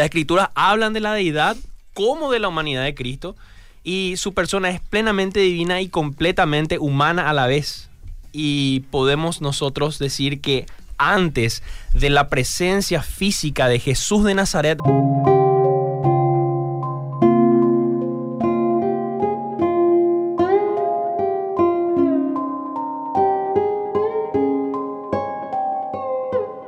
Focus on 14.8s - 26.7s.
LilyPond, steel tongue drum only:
<<
  \new Staff \with { instrumentName = "Steel tongue drum" } { \time 6/8 \key f \minor \tempo 4. = 51 << { <f'' c'''>8 c'''8 des''4. c'''8~ | c'''8 c'''8 c''4. aes''8~ | aes''8 r8 c'''4. c'''8~ | c'''8 c'''8 bes''4. c'''8~ |
c'''8 c'''8 aes''4. c'''8 | } \\ { des'4 r8 g''4 r8 | c'4 r8 f''4 r8 | f'4 r8 f''4 r8 | des'4 r8 g''4 r8 |
des'4 r8 g''4 r8 | } >> }
  \new Staff \with { instrumentName = "Steel tongue drum" } { \clef bass \time 6/8 \key f \minor des4. des4. | bes4. bes4. | r2. | r2. |
r2. | }
>>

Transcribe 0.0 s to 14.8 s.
escrituras hablan de la deidad como de la humanidad de Cristo y su persona es plenamente divina y completamente humana a la vez. Y podemos nosotros decir que antes de la presencia física de Jesús de Nazaret